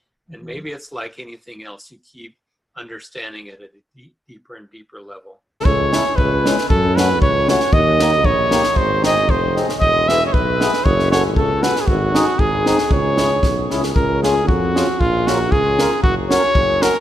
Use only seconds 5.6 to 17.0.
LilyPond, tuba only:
\new Staff \with { instrumentName = "Tuba" } { \clef bass \time 2/4 \key cis \minor \tempo 4 = 116 cis,4 cis,4 | fis,4 cis,4 | dis,4 ais,,4 | gis,,4 eis,,4 |
e,,4 b,,4 | fis,,4 cis,4 | gis,,4 gis,,4 | cis,4 b,,8 cis,8 |
\key des \major des,4 f,4 | bes,,4 des,4 | ges,,4 ges,,4 | }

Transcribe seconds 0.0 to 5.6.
and Mhm. maybe it's like anything else you keep understanding it at a deep, deeper and deeper level